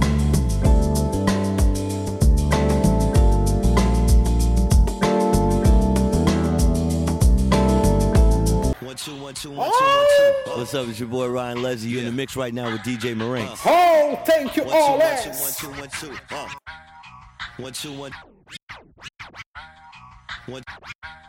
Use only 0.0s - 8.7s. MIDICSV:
0, 0, Header, 1, 4, 480
1, 0, Start_track
1, 0, Tempo, 625000
1, 500, Time_signature, 4, 2, 24, 8
1, 6705, End_track
2, 0, Start_track
2, 0, Title_t, "Synth keys"
2, 0, Program_c, 0, 88
2, 0, Control_c, 0, 64, 127
2, 0, Note_on_c, 0, 55, 71
2, 0, Note_on_c, 0, 57, 67
2, 0, Note_on_c, 0, 60, 66
2, 0, Note_on_c, 0, 64, 65
2, 0, Note_on_c, 0, 69, 83
2, 476, Note_off_c, 0, 55, 0
2, 476, Note_on_c, 0, 55, 72
2, 486, Note_off_c, 0, 60, 0
2, 486, Note_on_c, 0, 60, 66
2, 492, Note_on_c, 0, 62, 70
2, 501, Note_off_c, 0, 64, 0
2, 501, Note_on_c, 0, 64, 66
2, 509, Note_off_c, 0, 57, 0
2, 509, Control_c, 0, 64, 0
2, 511, Note_off_c, 0, 69, 0
2, 511, Note_on_c, 0, 69, 82
2, 639, Control_c, 0, 64, 127
2, 1901, Note_off_c, 0, 55, 0
2, 1906, Note_off_c, 0, 60, 0
2, 1909, Note_off_c, 0, 62, 0
2, 1914, Note_off_c, 0, 64, 0
2, 1919, Note_off_c, 0, 69, 0
2, 1926, Note_on_c, 0, 55, 83
2, 1932, Note_on_c, 0, 60, 80
2, 1937, Note_on_c, 0, 62, 73
2, 1940, Note_on_c, 0, 64, 77
2, 1945, Note_on_c, 0, 69, 91
2, 2386, Note_off_c, 0, 55, 0
2, 2389, Note_off_c, 0, 60, 0
2, 2392, Note_off_c, 0, 62, 0
2, 2393, Note_off_c, 0, 64, 0
2, 2396, Note_off_c, 0, 69, 0
2, 2404, Note_on_c, 0, 55, 80
2, 2412, Note_on_c, 0, 58, 69
2, 2424, Note_on_c, 0, 62, 64
2, 2430, Control_c, 0, 64, 0
2, 2433, Note_on_c, 0, 65, 67
2, 2441, Note_on_c, 0, 69, 78
2, 2555, Control_c, 0, 64, 127
2, 3825, Note_off_c, 0, 55, 0
2, 3829, Note_off_c, 0, 58, 0
2, 3835, Note_off_c, 0, 62, 0
2, 3840, Note_off_c, 0, 65, 0
2, 3844, Note_off_c, 0, 69, 0
2, 3850, Note_on_c, 0, 55, 88
2, 3855, Note_on_c, 0, 58, 81
2, 3858, Note_on_c, 0, 62, 82
2, 3863, Note_on_c, 0, 65, 81
2, 3866, Note_on_c, 0, 69, 101
2, 4308, Note_off_c, 0, 55, 0
2, 4311, Note_off_c, 0, 58, 0
2, 4312, Note_off_c, 0, 62, 0
2, 4315, Note_off_c, 0, 65, 0
2, 4316, Note_off_c, 0, 69, 0
2, 4320, Note_on_c, 0, 55, 77
2, 4326, Note_on_c, 0, 58, 67
2, 4335, Note_on_c, 0, 62, 68
2, 4346, Note_on_c, 0, 64, 71
2, 4351, Control_c, 0, 64, 0
2, 4353, Note_on_c, 0, 69, 84
2, 4464, Control_c, 0, 64, 127
2, 5743, Note_off_c, 0, 55, 0
2, 5746, Note_off_c, 0, 58, 0
2, 5751, Note_off_c, 0, 62, 0
2, 5757, Note_off_c, 0, 64, 0
2, 5760, Note_off_c, 0, 69, 0
2, 5771, Note_on_c, 0, 55, 84
2, 5777, Note_on_c, 0, 58, 77
2, 5780, Note_on_c, 0, 62, 82
2, 5784, Note_on_c, 0, 64, 82
2, 5788, Note_on_c, 0, 69, 96
2, 6229, Note_off_c, 0, 55, 0
2, 6232, Note_off_c, 0, 58, 0
2, 6233, Note_off_c, 0, 62, 0
2, 6235, Note_off_c, 0, 64, 0
2, 6237, Note_off_c, 0, 69, 0
2, 6241, Note_on_c, 0, 55, 77
2, 6250, Note_on_c, 0, 57, 67
2, 6258, Note_on_c, 0, 60, 67
2, 6267, Note_on_c, 0, 64, 72
2, 6269, Control_c, 0, 64, 0
2, 6278, Note_on_c, 0, 69, 80
2, 6395, Control_c, 0, 64, 127
2, 6705, Note_off_c, 0, 55, 0
2, 6705, Note_off_c, 0, 57, 0
2, 6705, Note_off_c, 0, 60, 0
2, 6705, Note_off_c, 0, 64, 0
2, 6705, Note_off_c, 0, 69, 0
2, 6705, End_track
3, 0, Start_track
3, 0, Title_t, "Fretless electric bass"
3, 0, Program_c, 1, 35
3, 21, Note_on_c, 1, 38, 83
3, 387, Note_off_c, 1, 38, 0
3, 387, Note_on_c, 1, 31, 71
3, 464, Note_off_c, 1, 31, 0
3, 500, Note_on_c, 1, 38, 89
3, 803, Note_off_c, 1, 38, 0
3, 868, Note_on_c, 1, 43, 80
3, 1643, Note_off_c, 1, 43, 0
3, 1702, Note_on_c, 1, 38, 80
3, 2125, Note_off_c, 1, 38, 0
3, 2181, Note_on_c, 1, 33, 79
3, 2350, Note_off_c, 1, 33, 0
3, 2423, Note_on_c, 1, 31, 85
3, 2725, Note_off_c, 1, 31, 0
3, 2791, Note_on_c, 1, 34, 84
3, 3565, Note_off_c, 1, 34, 0
3, 3621, Note_on_c, 1, 29, 83
3, 3708, Note_off_c, 1, 29, 0
3, 4099, Note_on_c, 1, 31, 81
3, 4269, Note_off_c, 1, 31, 0
3, 4340, Note_on_c, 1, 36, 90
3, 4643, Note_off_c, 1, 36, 0
3, 4708, Note_on_c, 1, 40, 83
3, 5483, Note_off_c, 1, 40, 0
3, 5541, Note_on_c, 1, 36, 79
3, 5964, Note_off_c, 1, 36, 0
3, 6021, Note_on_c, 1, 31, 84
3, 6190, Note_off_c, 1, 31, 0
3, 6261, Note_on_c, 1, 33, 92
3, 6564, Note_off_c, 1, 33, 0
3, 6630, Note_on_c, 1, 36, 85
3, 6705, Note_off_c, 1, 36, 0
3, 6705, End_track
4, 0, Start_track
4, 0, Title_t, "Drums"
4, 14, Note_on_c, 9, 37, 95
4, 15, Note_on_c, 9, 82, 56
4, 16, Note_on_c, 9, 64, 83
4, 25, Note_on_c, 9, 46, 64
4, 91, Note_off_c, 9, 37, 0
4, 92, Note_off_c, 9, 82, 0
4, 93, Note_off_c, 9, 64, 0
4, 101, Note_off_c, 9, 46, 0
4, 142, Note_on_c, 9, 46, 63
4, 143, Note_on_c, 9, 82, 43
4, 219, Note_off_c, 9, 46, 0
4, 220, Note_off_c, 9, 82, 0
4, 257, Note_on_c, 9, 60, 73
4, 260, Note_on_c, 9, 82, 82
4, 261, Note_on_c, 9, 63, 85
4, 261, Note_on_c, 9, 64, 82
4, 334, Note_off_c, 9, 60, 0
4, 337, Note_off_c, 9, 82, 0
4, 338, Note_off_c, 9, 63, 0
4, 338, Note_off_c, 9, 64, 0
4, 378, Note_on_c, 9, 82, 49
4, 380, Note_on_c, 9, 46, 55
4, 455, Note_off_c, 9, 82, 0
4, 456, Note_off_c, 9, 46, 0
4, 492, Note_on_c, 9, 46, 63
4, 497, Note_on_c, 9, 82, 57
4, 501, Note_on_c, 9, 36, 117
4, 569, Note_off_c, 9, 46, 0
4, 573, Note_off_c, 9, 82, 0
4, 577, Note_off_c, 9, 36, 0
4, 630, Note_on_c, 9, 82, 36
4, 707, Note_off_c, 9, 82, 0
4, 733, Note_on_c, 9, 82, 83
4, 739, Note_on_c, 9, 46, 40
4, 740, Note_on_c, 9, 60, 45
4, 809, Note_off_c, 9, 82, 0
4, 816, Note_off_c, 9, 46, 0
4, 817, Note_off_c, 9, 60, 0
4, 865, Note_on_c, 9, 82, 47
4, 868, Note_on_c, 9, 46, 50
4, 942, Note_off_c, 9, 82, 0
4, 945, Note_off_c, 9, 46, 0
4, 974, Note_on_c, 9, 46, 62
4, 978, Note_on_c, 9, 37, 89
4, 980, Note_on_c, 9, 63, 83
4, 980, Note_on_c, 9, 82, 59
4, 1051, Note_off_c, 9, 46, 0
4, 1055, Note_off_c, 9, 37, 0
4, 1057, Note_off_c, 9, 63, 0
4, 1057, Note_off_c, 9, 82, 0
4, 1105, Note_on_c, 9, 82, 35
4, 1182, Note_off_c, 9, 82, 0
4, 1216, Note_on_c, 9, 60, 77
4, 1218, Note_on_c, 9, 82, 79
4, 1222, Note_on_c, 9, 36, 55
4, 1293, Note_off_c, 9, 60, 0
4, 1294, Note_off_c, 9, 82, 0
4, 1299, Note_off_c, 9, 36, 0
4, 1343, Note_on_c, 9, 46, 52
4, 1345, Note_on_c, 9, 82, 47
4, 1420, Note_off_c, 9, 46, 0
4, 1421, Note_off_c, 9, 82, 0
4, 1454, Note_on_c, 9, 46, 62
4, 1456, Note_on_c, 9, 82, 52
4, 1531, Note_off_c, 9, 46, 0
4, 1533, Note_off_c, 9, 82, 0
4, 1585, Note_on_c, 9, 82, 36
4, 1591, Note_on_c, 9, 63, 57
4, 1594, Note_on_c, 9, 60, 48
4, 1662, Note_off_c, 9, 82, 0
4, 1668, Note_off_c, 9, 63, 0
4, 1670, Note_off_c, 9, 60, 0
4, 1699, Note_on_c, 9, 82, 85
4, 1703, Note_on_c, 9, 36, 93
4, 1775, Note_off_c, 9, 82, 0
4, 1780, Note_off_c, 9, 36, 0
4, 1822, Note_on_c, 9, 82, 44
4, 1827, Note_on_c, 9, 46, 51
4, 1899, Note_off_c, 9, 82, 0
4, 1904, Note_off_c, 9, 46, 0
4, 1930, Note_on_c, 9, 82, 50
4, 1934, Note_on_c, 9, 46, 59
4, 1938, Note_on_c, 9, 37, 92
4, 1943, Note_on_c, 9, 64, 78
4, 2007, Note_off_c, 9, 82, 0
4, 2011, Note_off_c, 9, 46, 0
4, 2015, Note_off_c, 9, 37, 0
4, 2020, Note_off_c, 9, 64, 0
4, 2063, Note_on_c, 9, 46, 57
4, 2068, Note_on_c, 9, 82, 41
4, 2075, Note_on_c, 9, 60, 73
4, 2140, Note_off_c, 9, 46, 0
4, 2145, Note_off_c, 9, 82, 0
4, 2152, Note_off_c, 9, 60, 0
4, 2179, Note_on_c, 9, 64, 84
4, 2181, Note_on_c, 9, 63, 92
4, 2181, Note_on_c, 9, 82, 76
4, 2256, Note_off_c, 9, 64, 0
4, 2258, Note_off_c, 9, 63, 0
4, 2258, Note_off_c, 9, 82, 0
4, 2305, Note_on_c, 9, 82, 46
4, 2309, Note_on_c, 9, 46, 52
4, 2382, Note_off_c, 9, 82, 0
4, 2386, Note_off_c, 9, 46, 0
4, 2415, Note_on_c, 9, 82, 58
4, 2416, Note_on_c, 9, 46, 64
4, 2422, Note_on_c, 9, 60, 46
4, 2423, Note_on_c, 9, 36, 115
4, 2492, Note_off_c, 9, 82, 0
4, 2493, Note_off_c, 9, 46, 0
4, 2499, Note_off_c, 9, 60, 0
4, 2500, Note_off_c, 9, 36, 0
4, 2548, Note_on_c, 9, 82, 35
4, 2625, Note_off_c, 9, 82, 0
4, 2656, Note_on_c, 9, 46, 40
4, 2662, Note_on_c, 9, 82, 71
4, 2733, Note_off_c, 9, 46, 0
4, 2739, Note_off_c, 9, 82, 0
4, 2784, Note_on_c, 9, 46, 58
4, 2789, Note_on_c, 9, 82, 46
4, 2861, Note_off_c, 9, 46, 0
4, 2865, Note_off_c, 9, 82, 0
4, 2892, Note_on_c, 9, 46, 60
4, 2894, Note_on_c, 9, 37, 83
4, 2900, Note_on_c, 9, 60, 66
4, 2901, Note_on_c, 9, 82, 54
4, 2903, Note_on_c, 9, 63, 89
4, 2969, Note_off_c, 9, 46, 0
4, 2971, Note_off_c, 9, 37, 0
4, 2976, Note_off_c, 9, 60, 0
4, 2978, Note_off_c, 9, 82, 0
4, 2979, Note_off_c, 9, 63, 0
4, 3028, Note_on_c, 9, 82, 34
4, 3105, Note_off_c, 9, 82, 0
4, 3135, Note_on_c, 9, 82, 78
4, 3142, Note_on_c, 9, 36, 54
4, 3212, Note_off_c, 9, 82, 0
4, 3219, Note_off_c, 9, 36, 0
4, 3264, Note_on_c, 9, 82, 49
4, 3265, Note_on_c, 9, 46, 57
4, 3271, Note_on_c, 9, 60, 53
4, 3341, Note_off_c, 9, 82, 0
4, 3342, Note_off_c, 9, 46, 0
4, 3348, Note_off_c, 9, 60, 0
4, 3371, Note_on_c, 9, 46, 56
4, 3382, Note_on_c, 9, 82, 58
4, 3448, Note_off_c, 9, 46, 0
4, 3458, Note_off_c, 9, 82, 0
4, 3506, Note_on_c, 9, 82, 37
4, 3513, Note_on_c, 9, 63, 61
4, 3583, Note_off_c, 9, 82, 0
4, 3590, Note_off_c, 9, 63, 0
4, 3615, Note_on_c, 9, 82, 83
4, 3621, Note_on_c, 9, 36, 92
4, 3692, Note_off_c, 9, 82, 0
4, 3698, Note_off_c, 9, 36, 0
4, 3743, Note_on_c, 9, 46, 58
4, 3743, Note_on_c, 9, 60, 62
4, 3745, Note_on_c, 9, 82, 46
4, 3820, Note_off_c, 9, 46, 0
4, 3820, Note_off_c, 9, 60, 0
4, 3822, Note_off_c, 9, 82, 0
4, 3858, Note_on_c, 9, 82, 52
4, 3861, Note_on_c, 9, 46, 58
4, 3863, Note_on_c, 9, 37, 88
4, 3863, Note_on_c, 9, 64, 69
4, 3935, Note_off_c, 9, 82, 0
4, 3938, Note_off_c, 9, 46, 0
4, 3940, Note_off_c, 9, 37, 0
4, 3940, Note_off_c, 9, 64, 0
4, 3990, Note_on_c, 9, 46, 59
4, 3994, Note_on_c, 9, 82, 37
4, 4067, Note_off_c, 9, 46, 0
4, 4071, Note_off_c, 9, 82, 0
4, 4093, Note_on_c, 9, 64, 82
4, 4097, Note_on_c, 9, 63, 78
4, 4099, Note_on_c, 9, 82, 81
4, 4100, Note_on_c, 9, 60, 53
4, 4170, Note_off_c, 9, 64, 0
4, 4174, Note_off_c, 9, 63, 0
4, 4176, Note_off_c, 9, 82, 0
4, 4177, Note_off_c, 9, 60, 0
4, 4226, Note_on_c, 9, 46, 57
4, 4228, Note_on_c, 9, 82, 48
4, 4302, Note_off_c, 9, 46, 0
4, 4305, Note_off_c, 9, 82, 0
4, 4334, Note_on_c, 9, 46, 62
4, 4337, Note_on_c, 9, 82, 54
4, 4340, Note_on_c, 9, 36, 114
4, 4411, Note_off_c, 9, 46, 0
4, 4414, Note_off_c, 9, 82, 0
4, 4417, Note_off_c, 9, 36, 0
4, 4464, Note_on_c, 9, 82, 33
4, 4541, Note_off_c, 9, 82, 0
4, 4577, Note_on_c, 9, 46, 52
4, 4577, Note_on_c, 9, 82, 67
4, 4578, Note_on_c, 9, 60, 83
4, 4654, Note_off_c, 9, 46, 0
4, 4654, Note_off_c, 9, 60, 0
4, 4654, Note_off_c, 9, 82, 0
4, 4705, Note_on_c, 9, 82, 43
4, 4706, Note_on_c, 9, 46, 53
4, 4782, Note_off_c, 9, 46, 0
4, 4782, Note_off_c, 9, 82, 0
4, 4816, Note_on_c, 9, 37, 88
4, 4816, Note_on_c, 9, 46, 64
4, 4817, Note_on_c, 9, 63, 84
4, 4818, Note_on_c, 9, 82, 54
4, 4892, Note_off_c, 9, 37, 0
4, 4893, Note_off_c, 9, 46, 0
4, 4894, Note_off_c, 9, 63, 0
4, 4895, Note_off_c, 9, 82, 0
4, 4944, Note_on_c, 9, 82, 34
4, 4955, Note_on_c, 9, 60, 49
4, 5021, Note_off_c, 9, 82, 0
4, 5032, Note_off_c, 9, 60, 0
4, 5061, Note_on_c, 9, 36, 53
4, 5062, Note_on_c, 9, 82, 75
4, 5138, Note_off_c, 9, 36, 0
4, 5138, Note_off_c, 9, 82, 0
4, 5182, Note_on_c, 9, 46, 52
4, 5182, Note_on_c, 9, 82, 44
4, 5259, Note_off_c, 9, 46, 0
4, 5259, Note_off_c, 9, 82, 0
4, 5297, Note_on_c, 9, 46, 65
4, 5299, Note_on_c, 9, 82, 54
4, 5373, Note_off_c, 9, 46, 0
4, 5376, Note_off_c, 9, 82, 0
4, 5429, Note_on_c, 9, 82, 39
4, 5433, Note_on_c, 9, 63, 59
4, 5434, Note_on_c, 9, 60, 81
4, 5505, Note_off_c, 9, 82, 0
4, 5510, Note_off_c, 9, 63, 0
4, 5511, Note_off_c, 9, 60, 0
4, 5539, Note_on_c, 9, 82, 86
4, 5541, Note_on_c, 9, 36, 93
4, 5616, Note_off_c, 9, 82, 0
4, 5618, Note_off_c, 9, 36, 0
4, 5663, Note_on_c, 9, 46, 54
4, 5669, Note_on_c, 9, 82, 46
4, 5740, Note_off_c, 9, 46, 0
4, 5745, Note_off_c, 9, 82, 0
4, 5774, Note_on_c, 9, 37, 95
4, 5779, Note_on_c, 9, 82, 58
4, 5780, Note_on_c, 9, 64, 82
4, 5781, Note_on_c, 9, 60, 52
4, 5782, Note_on_c, 9, 46, 68
4, 5851, Note_off_c, 9, 37, 0
4, 5855, Note_off_c, 9, 82, 0
4, 5856, Note_off_c, 9, 64, 0
4, 5858, Note_off_c, 9, 46, 0
4, 5858, Note_off_c, 9, 60, 0
4, 5901, Note_on_c, 9, 82, 42
4, 5903, Note_on_c, 9, 46, 67
4, 5977, Note_off_c, 9, 82, 0
4, 5980, Note_off_c, 9, 46, 0
4, 6018, Note_on_c, 9, 63, 75
4, 6018, Note_on_c, 9, 64, 83
4, 6021, Note_on_c, 9, 82, 84
4, 6094, Note_off_c, 9, 63, 0
4, 6095, Note_off_c, 9, 64, 0
4, 6098, Note_off_c, 9, 82, 0
4, 6146, Note_on_c, 9, 82, 52
4, 6149, Note_on_c, 9, 46, 57
4, 6222, Note_off_c, 9, 82, 0
4, 6226, Note_off_c, 9, 46, 0
4, 6255, Note_on_c, 9, 46, 64
4, 6259, Note_on_c, 9, 60, 86
4, 6262, Note_on_c, 9, 36, 105
4, 6265, Note_on_c, 9, 82, 57
4, 6331, Note_off_c, 9, 46, 0
4, 6336, Note_off_c, 9, 60, 0
4, 6338, Note_off_c, 9, 36, 0
4, 6342, Note_off_c, 9, 82, 0
4, 6382, Note_on_c, 9, 82, 42
4, 6459, Note_off_c, 9, 82, 0
4, 6495, Note_on_c, 9, 46, 43
4, 6501, Note_on_c, 9, 82, 75
4, 6572, Note_off_c, 9, 46, 0
4, 6578, Note_off_c, 9, 82, 0
4, 6622, Note_on_c, 9, 60, 54
4, 6626, Note_on_c, 9, 46, 53
4, 6631, Note_on_c, 9, 82, 44
4, 6699, Note_off_c, 9, 60, 0
4, 6703, Note_off_c, 9, 46, 0
4, 6705, Note_off_c, 9, 82, 0
4, 6705, End_track
0, 0, End_of_file